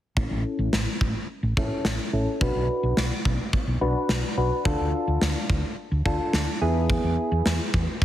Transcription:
0.17 0.29 A1 loud
0.17 0.77 C#4 medium
0.17 0.77 E4 medium
0.17 0.77 A4 medium
0.17 kick loud
0.31 0.43 A1 medium
0.59 0.71 A1 medium
0.73 0.85 A1 medium
0.73 snare loud
1.01 1.13 A1 medium
1.01 kick medium
1.43 1.55 A1 medium
1.57 1.69 A1 medium
1.57 1.87 C#4 medium
1.57 1.87 E4 medium
1.57 1.87 A4 medium
1.57 kick medium
1.85 1.97 A1 medium
1.85 snare loud
2.13 2.25 A1 medium
2.13 2.28 C#4 medium
2.13 2.28 E4 medium
2.13 2.28 A4 medium
2.41 2.53 B1 loud
2.41 3.02 D4 medium
2.41 3.02 F#4 medium
2.41 3.02 B4 medium
2.41 kick loud
2.55 2.67 B1 medium
2.83 2.95 B1 medium
2.97 3.09 B1 medium
2.97 snare loud
3.25 3.37 B1 medium
3.25 kick medium
3.53 kick medium
3.67 3.79 B1 medium
3.81 3.93 B1 medium
3.81 4.12 D4 medium
3.81 4.12 F#4 medium
3.81 4.12 B4 medium
4.09 4.21 B1 medium
4.09 snare loud
4.37 4.50 B1 medium
4.37 4.53 D4 medium
4.37 4.53 F#4 medium
4.37 4.53 B4 medium
4.65 4.78 D2 loud
4.65 5.26 D4 medium
4.65 5.26 F4 medium
4.65 5.26 A4 medium
4.65 kick loud
4.79 4.92 D2 medium
5.07 5.20 D2 medium
5.22 5.34 D2 medium
5.22 snare loud
5.50 5.62 D2 medium
5.50 kick medium
5.92 6.04 D2 medium
6.05 6.18 D2 medium
6.05 6.36 D4 medium
6.05 6.36 F4 medium
6.05 6.36 A4 medium
6.05 kick medium
6.33 6.46 D2 loud
6.33 snare loud
6.62 6.98 E2 medium
6.62 7.51 B3 medium
6.62 7.51 E4 medium
6.62 7.51 G#4 medium
6.90 kick loud
7.04 7.16 E2 loud
7.32 7.44 E2 loud
7.46 7.58 E2 loud
7.46 snare loud
7.74 7.86 E2 medium
7.74 kick medium

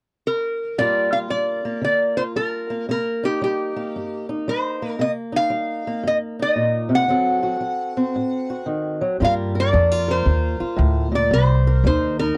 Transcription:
0.27 0.81 A#4 medium
0.78 1.28 G2 medium
0.78 1.31 G3 soft
0.78 1.65 A#3 soft
0.78 1.12 F4 soft
0.78 2.92 A#4 medium
0.78 1.14 D5 medium
1.13 2.17 F4 soft
1.13 1.18 F5 medium
1.30 1.80 G3 soft
1.30 1.83 D5 medium
1.65 2.70 A#3 soft
1.82 2.32 D3 medium
1.82 2.16 D5 medium
2.17 2.87 F4 soft
2.17 2.22 C5 medium
2.36 2.85 G3 soft
2.36 2.86 A#4 medium
2.70 2.89 A#3 soft
2.89 3.38 C3 medium
2.89 3.76 A#3 soft
2.89 3.26 A#4 medium
3.23 4.28 D#4 soft
3.23 3.42 G4 medium
3.41 3.91 G3 soft
3.41 4.26 G4 medium
3.76 4.81 A#3 soft
3.96 4.44 G2 medium
4.29 4.98 D#4 soft
4.48 4.97 G3 medium
4.48 4.92 C5 medium
4.82 4.98 A#3 soft
4.92 5.03 A#4 medium
4.99 5.49 C3 medium
4.99 5.86 A#3 soft
4.99 5.10 D#5 medium
5.32 6.38 D#4 soft
5.36 6.09 F5 medium
5.50 6.00 G3 medium
5.87 7.09 A#3 soft
6.03 6.53 G2 medium
6.07 6.16 D#5 medium
6.39 7.08 D#4 soft
6.39 6.90 D#5 medium
6.56 6.91 A#2 medium
6.89 7.08 C3 medium
6.95 8.66 F#5 medium
7.08 7.58 D3 medium
7.08 7.59 F#3 soft
7.08 7.96 C4 medium
7.08 7.42 F#4 soft
7.08 9.19 A4 medium
7.43 8.49 F#4 soft
7.61 8.11 F#3 medium
7.97 9.19 C4 medium
8.16 8.65 A2 medium
8.50 9.19 F#4 soft
8.66 9.02 D#3 medium
9.01 9.20 F#3 soft
9.20 9.70 G2 medium
9.20 9.72 G2 medium
9.20 9.73 G3 soft
9.20 12.37 A#3 medium
9.20 9.72 F4 soft
9.20 9.55 A#4 medium
9.24 9.33 F5 medium
9.55 10.08 A#4 medium
9.60 10.07 D5 medium
9.73 10.25 F2 medium
9.73 10.22 G3 medium
9.73 9.92 D4 medium
9.92 10.59 F4 soft
10.08 11.34 A#4 medium
10.08 11.18 C5 medium
10.25 10.58 D#2 medium
10.25 10.75 D3 medium
10.60 11.29 F4 medium
10.60 muted upright bass stroke soft
10.76 11.30 D2 medium
10.76 11.11 A2 medium
11.12 11.31 A#2 medium
11.12 11.33 D5 medium
11.31 11.82 C2 medium
11.31 11.80 C3 medium
11.31 11.85 C5 medium
11.67 12.37 A#4 medium
11.84 12.35 D#2 medium
11.84 12.33 G3 medium
11.84 12.19 D#4 medium
11.84 12.17 C5 medium
12.19 12.37 D#4 medium
12.19 12.37 A#4 medium

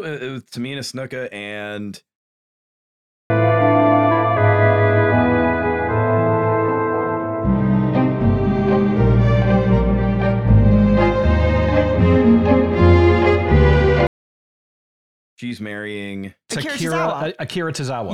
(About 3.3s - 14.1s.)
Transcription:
3.30 4.39 A2 soft
3.30 4.33 A3 soft
3.30 4.39 A3 soft
3.30 4.39 A4 soft
3.30 3.59 B4 medium
3.30 4.39 D5 soft
3.30 4.36 F5 soft
3.36 4.38 F4 soft
3.60 4.10 D4 medium
3.60 4.10 B4 soft
3.86 4.38 D5 soft
4.11 4.22 E4 medium
4.11 4.86 B4 soft
4.36 5.15 G#2 soft
4.36 5.14 G#3 soft
4.36 5.11 G#4 medium
4.36 5.88 B4 soft
4.36 5.11 E5 medium
4.62 5.37 B3 soft
4.87 5.63 E4 soft
4.87 5.92 B4 soft
5.12 5.92 E2 soft
5.12 5.89 E3 soft
5.12 5.63 B3 medium
5.12 5.89 G#5 soft
5.38 5.92 B3 soft
5.63 6.41 E4 soft
5.63 5.89 G#4 soft
5.63 5.92 G#4 soft
5.89 7.47 A2 soft
5.89 6.61 A3 soft
5.89 7.16 A4 soft
5.89 7.16 C5 soft
5.89 7.19 A5 soft
6.16 7.47 E3 soft
6.67 6.79 C4 soft
6.67 7.18 A4 soft
6.93 7.05 B3 soft
6.93 8.99 C5 soft
7.19 7.44 A3 soft
7.19 7.47 A4 soft
7.44 8.05 C2 soft
7.44 8.98 C3 soft
7.44 7.92 G3 soft
7.44 8.17 D#4 soft
7.70 8.98 C4 soft
7.95 8.03 C4 medium
7.95 8.44 G4 soft
7.95 8.14 C5 soft
7.95 8.14 D#5 soft
7.95 8.15 G5 soft
8.20 8.81 G1 soft
8.20 8.29 A#3 medium
8.20 8.96 G4 soft
8.20 8.98 D#5 soft
8.45 8.95 G#3 soft
8.45 9.46 G4 soft
8.71 8.98 D#4 soft
8.71 8.90 C5 soft
8.71 8.90 D#5 soft
8.71 8.90 G5 soft
8.96 9.56 A#1 soft
8.96 10.50 A#2 soft
8.96 10.21 G3 medium
8.96 9.22 A#4 soft
9.21 10.21 D4 soft
9.21 9.46 D5 soft
9.46 9.96 G4 soft
9.46 9.71 C5 soft
9.46 9.66 D5 soft
9.46 9.65 G5 soft
9.71 10.33 A#1 medium
9.71 9.79 A#4 soft
9.71 10.50 D5 soft
9.97 10.50 G4 soft
9.97 10.22 G4 soft
10.22 10.30 G3 medium
10.22 10.50 D4 soft
10.22 10.31 A#4 soft
10.22 10.42 D5 soft
10.22 10.42 G5 soft
10.47 11.08 G#1 medium
10.47 12.01 G#2 soft
10.47 10.50 G#3 medium
10.47 11.97 C5 medium
10.55 10.62 A#3 soft
10.61 10.98 G#3 medium
10.73 12.23 C4 soft
10.97 11.05 F4 medium
10.97 11.48 C5 soft
10.97 11.17 C5 soft
10.97 11.17 D#5 medium
10.97 11.17 G#5 medium
11.23 11.84 D#2 medium
11.23 11.73 D#4 medium
11.23 12.01 D#5 soft
11.49 13.52 C5 soft
11.73 11.82 D4 medium
11.73 12.01 D#4 soft
11.73 11.92 C5 soft
11.73 11.93 D#5 soft
11.73 11.93 G#5 soft
11.99 12.59 F2 medium
11.99 13.52 F2 soft
11.99 12.23 C4 medium
11.99 12.73 G#4 medium
12.24 12.32 A#3 medium
12.24 13.52 C4 soft
12.49 12.57 C4 medium
12.49 12.68 C5 soft
12.49 12.68 D5 medium
12.49 12.98 D5 soft
12.49 12.68 G#5 medium
12.74 13.35 F2 medium
12.74 13.24 F4 medium
12.74 13.49 G#4 medium
12.74 13.52 G#5 soft
12.99 13.98 D5 soft
13.24 13.52 G#4 soft
13.24 13.33 G#4 medium
13.24 13.44 C5 medium
13.24 13.44 D5 soft
13.24 13.43 G#5 medium
13.49 14.07 D2 medium
13.49 14.07 D3 medium
13.49 13.99 G4 medium
13.49 14.07 B4 medium
13.75 14.07 B3 soft
13.99 14.07 F4 medium
13.99 14.07 B4 soft
13.99 14.07 D5 soft
13.99 14.07 F5 medium

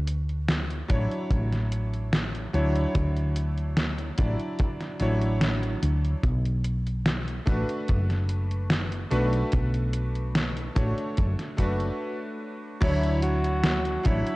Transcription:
0.00 0.82 D2 loud
0.08 closed hi-hat medium
0.29 closed hi-hat soft
0.49 snare loud
0.49 closed hi-hat medium
0.70 closed hi-hat soft
0.88 1.06 A1 loud
0.88 2.49 F#3 medium
0.88 2.49 D4 medium
0.88 2.50 E4 medium
0.88 2.50 C#5 medium
0.88 kick loud
0.88 closed hi-hat medium
1.11 closed hi-hat soft
1.31 2.46 A1 loud
1.31 kick loud
1.31 closed hi-hat medium
1.53 snare soft
1.53 closed hi-hat soft
1.72 closed hi-hat medium
1.94 closed hi-hat soft
2.13 snare loud
2.13 closed hi-hat medium
2.35 closed hi-hat soft
2.53 2.85 D2 medium
2.53 2.67 F#3 medium
2.53 2.68 D4 medium
2.53 2.68 E4 medium
2.53 2.68 C#5 loud
2.53 closed hi-hat medium
2.75 closed hi-hat soft
2.95 4.10 D2 loud
2.95 kick loud
2.95 closed hi-hat medium
3.17 closed hi-hat soft
3.36 closed hi-hat medium
3.58 closed hi-hat soft
3.77 snare loud
3.77 closed hi-hat medium
3.99 closed hi-hat soft
4.18 4.35 A1 loud
4.18 4.96 F#3 medium
4.18 4.96 D4 medium
4.18 4.96 E4 medium
4.18 4.96 D5 medium
4.18 kick loud
4.18 closed hi-hat medium
4.40 closed hi-hat soft
4.59 kick loud
4.59 closed hi-hat medium
4.81 snare soft
4.81 closed hi-hat soft
5.00 5.74 A1 medium
5.00 6.21 F#3 medium
5.00 6.22 D4 medium
5.00 6.22 E4 medium
5.00 6.23 C#5 medium
5.00 closed hi-hat medium
5.21 closed hi-hat soft
5.41 snare loud
5.41 closed hi-hat medium
5.63 closed hi-hat soft
5.83 6.13 D2 medium
5.83 closed hi-hat medium
6.05 closed hi-hat soft
6.23 7.39 B1 loud
6.23 kick loud
6.23 closed hi-hat medium
6.45 closed hi-hat soft
6.64 closed hi-hat medium
6.87 closed hi-hat soft
7.06 snare loud
7.06 closed hi-hat medium
7.28 closed hi-hat soft
7.46 7.63 A1 loud
7.46 9.06 A3 medium
7.46 9.07 D4 medium
7.46 9.07 F#4 medium
7.46 9.08 B4 medium
7.46 kick loud
7.46 closed hi-hat medium
7.69 closed hi-hat soft
7.88 9.04 F#1 loud
7.88 kick loud
7.88 closed hi-hat medium
8.10 snare soft
8.10 closed hi-hat soft
8.29 closed hi-hat medium
8.51 closed hi-hat soft
8.70 snare loud
8.70 closed hi-hat medium
8.92 closed hi-hat soft
9.10 9.42 B1 medium
9.10 9.25 A3 medium
9.10 9.25 D4 medium
9.10 9.25 F#4 medium
9.10 9.26 B4 loud
9.10 closed hi-hat medium
9.33 closed hi-hat soft
9.52 10.68 B1 loud
9.52 kick loud
9.52 closed hi-hat medium
9.74 closed hi-hat soft
9.93 closed hi-hat medium
10.15 closed hi-hat soft
10.35 snare loud
10.35 closed hi-hat medium
10.57 closed hi-hat soft
10.75 10.92 A1 loud
10.75 11.53 A3 medium
10.75 11.54 D4 medium
10.75 11.54 F#4 medium
10.75 11.54 C#5 medium
10.75 kick loud
10.75 closed hi-hat medium
10.98 closed hi-hat soft
11.17 11.34 F#1 loud
11.17 kick loud
11.17 closed hi-hat medium
11.39 snare soft
11.39 closed hi-hat soft
11.57 11.89 F#1 medium
11.57 12.79 A3 medium
11.57 12.79 D4 medium
11.57 12.79 F#4 medium
11.57 12.80 B4 medium
11.57 kick medium
11.57 closed hi-hat medium
11.80 closed hi-hat soft
12.81 13.97 D2 loud
12.81 13.97 F#3 loud
12.81 13.97 D4 medium
12.81 13.20 E4 medium
12.81 13.98 E4 medium
12.81 13.98 C#5 loud
12.81 kick loud
12.81 closed hi-hat medium
12.81 crash loud
13.03 closed hi-hat soft
13.22 14.07 F#4 loud
13.22 closed hi-hat loud
13.44 closed hi-hat soft
13.64 snare loud
13.64 closed hi-hat medium
13.85 closed hi-hat soft
14.04 14.21 A1 loud
14.04 14.36 F#3 medium
14.04 14.36 D4 medium
14.04 14.36 E4 medium
14.04 14.36 C#5 loud
14.04 kick loud
14.04 closed hi-hat medium
14.27 closed hi-hat soft

